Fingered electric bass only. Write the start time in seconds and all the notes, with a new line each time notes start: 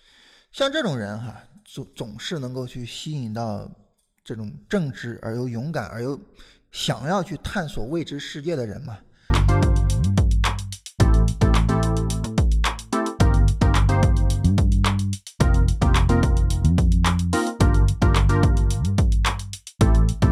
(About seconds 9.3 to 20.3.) Already playing: G1
10.04 G2
11.00 A1
11.42 A1
12.24 A2
13.20 G1
13.62 G1
14.44 G2
15.41 F1
15.82 F1
16.64 F2
17.61 G1
18.02 G1
18.85 G2
19.81 A1
20.22 A1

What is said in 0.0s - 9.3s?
像这种人哈，总总是能够去吸引到这种正直而又勇敢而又想要去探索未知世界的人嘛。